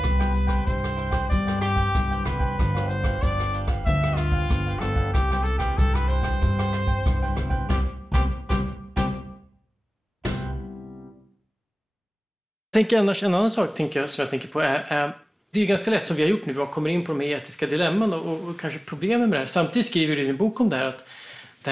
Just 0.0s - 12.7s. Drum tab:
CC |----------------|----------------|----------------|----------------|
HH |xxx-xxxxx-x-xxx-|xxx-xxxxx-x-xxx-|xxx-xxxxx-x-xxx-|----------------|
SD |rr-r-r-r-rr-r-r-|rr-r-r-r-rr-r-r-|rr-r-r-r-rr-r-r-|o--o-o--o-------|
FT |----------------|----------------|----------------|----------------|
BD |o--oo--oo--oo--o|o--oo--oo--oo--o|o--oo--oo--oo--o|o--o-o--o-------|

CC |x---------------|
HH |----------------|
SD |o---------------|
FT |o---------------|
BD |----------------|